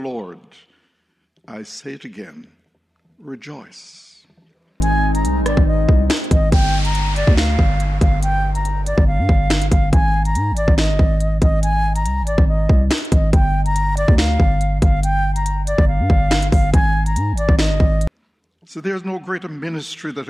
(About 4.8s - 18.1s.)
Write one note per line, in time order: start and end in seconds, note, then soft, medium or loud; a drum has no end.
4.80 5.26 G#1 loud
4.80 6.49 G#3 medium
4.80 6.49 C4 medium
4.80 6.49 D#4 loud
4.80 5.13 G#5 loud
4.80 closed hi-hat medium
5.15 5.44 A#5 medium
5.15 closed hi-hat medium
5.25 5.42 C2 loud
5.25 closed hi-hat medium
5.41 5.56 G#1 loud
5.46 5.64 D5 medium
5.46 cross-stick loud
5.46 closed hi-hat medium
5.57 5.87 G#1 loud
5.57 kick loud
5.67 6.02 D#5 medium
5.89 6.09 C2 loud
5.89 kick medium
6.10 finger snap loud
6.10 snare loud
6.10 closed hi-hat medium
6.17 closed hi-hat medium
6.24 closed hi-hat soft
6.31 6.51 G#1 loud
6.31 6.49 D#5 medium
6.31 kick loud
6.31 closed hi-hat medium
6.52 7.24 G1 loud
6.52 6.83 G5 loud
6.52 kick loud
6.52 closed hi-hat medium
6.52 downlifter medium
6.85 7.14 A#5 medium
6.85 closed hi-hat medium
6.95 closed hi-hat medium
7.16 7.34 D5 medium
7.16 closed hi-hat medium
7.27 7.57 D2 loud
7.27 kick loud
7.37 7.97 F5 medium
7.37 finger snap medium
7.37 snare loud
7.59 8.00 G1 loud
7.59 kick medium
7.80 closed hi-hat medium
8.01 8.94 G1 loud
8.01 8.19 F5 medium
8.01 kick loud
8.01 closed hi-hat medium
8.22 8.53 G5 loud
8.22 closed hi-hat medium
8.55 8.84 A#5 medium
8.55 closed hi-hat medium
8.65 closed hi-hat medium
8.86 9.04 D5 medium
8.86 closed hi-hat medium
8.98 9.20 G1 loud
8.98 kick medium
9.07 9.67 F5 medium
9.19 9.28 G2 loud
9.29 9.70 G1 loud
9.29 kick medium
9.50 finger snap medium
9.50 snare loud
9.50 closed hi-hat medium
9.62 closed hi-hat medium
9.71 9.92 G1 loud
9.71 9.90 F5 medium
9.71 kick medium
9.71 closed hi-hat medium
9.93 10.37 G#1 loud
9.93 10.23 G#5 loud
9.93 kick loud
9.93 closed hi-hat medium
10.25 10.55 A#5 medium
10.25 closed hi-hat medium
10.35 10.53 G#2 loud
10.35 closed hi-hat medium
10.52 10.67 G#1 loud
10.57 10.75 D5 medium
10.57 closed hi-hat medium
10.68 10.91 G#1 loud
10.68 kick loud
10.78 11.38 D#5 medium
10.78 finger snap medium
10.78 snare loud
10.89 10.99 G1 loud
10.99 11.40 G#1 loud
10.99 kick medium
11.20 closed hi-hat medium
11.42 12.07 G#1 loud
11.42 11.60 D#5 medium
11.42 kick loud
11.42 closed hi-hat medium
11.63 11.93 G#5 loud
11.63 closed hi-hat medium
11.96 12.25 A#5 medium
11.96 closed hi-hat medium
12.05 12.23 C2 loud
12.05 closed hi-hat medium
12.22 12.37 G#1 loud
12.27 12.45 D5 medium
12.27 closed hi-hat medium
12.38 12.68 G#1 loud
12.38 kick loud
12.48 12.83 D#5 medium
12.69 12.90 C2 loud
12.69 kick medium
12.91 finger snap medium
12.91 snare loud
12.91 closed hi-hat medium
12.98 closed hi-hat medium
13.05 closed hi-hat soft
13.12 13.32 G#1 loud
13.12 13.30 D#5 medium
13.12 kick medium
13.12 closed hi-hat medium
13.33 14.05 G1 loud
13.33 13.64 G5 loud
13.33 kick loud
13.33 closed hi-hat medium
13.66 13.95 A#5 medium
13.66 closed hi-hat medium
13.76 closed hi-hat medium
13.97 14.15 D5 medium
13.97 closed hi-hat medium
14.08 14.38 D2 loud
14.08 kick loud
14.18 14.78 F5 medium
14.18 finger snap medium
14.18 snare loud
14.40 14.80 G1 loud
14.40 kick medium
14.61 closed hi-hat medium
14.82 15.75 G1 loud
14.82 15.00 F5 medium
14.82 kick loud
14.82 closed hi-hat medium
15.03 15.34 G5 loud
15.03 closed hi-hat medium
15.36 15.65 A#5 medium
15.36 closed hi-hat medium
15.46 closed hi-hat medium
15.67 15.85 D5 medium
15.67 closed hi-hat medium
15.78 16.01 G1 loud
15.78 kick medium
15.88 16.48 F5 medium
16.00 16.09 G2 loud
16.10 16.51 G1 loud
16.10 kick medium
16.31 finger snap medium
16.31 snare loud
16.31 closed hi-hat medium
16.42 closed hi-hat medium
16.52 16.73 G1 loud
16.52 16.70 F5 medium
16.52 kick loud
16.52 open hi-hat medium
16.73 17.18 G#1 loud
16.73 17.04 G#5 loud
16.73 kick loud
16.73 closed hi-hat medium
17.06 17.36 A#5 medium
17.06 closed hi-hat medium
17.16 17.34 G#2 loud
17.16 closed hi-hat medium
17.32 17.48 G#1 loud
17.37 17.56 D5 medium
17.37 closed hi-hat medium
17.49 17.71 G#1 loud
17.49 kick medium
17.59 18.08 D#5 medium
17.59 finger snap medium
17.59 snare loud
17.70 17.79 G1 loud
17.80 18.08 G#1 loud
17.80 kick medium
18.01 closed hi-hat medium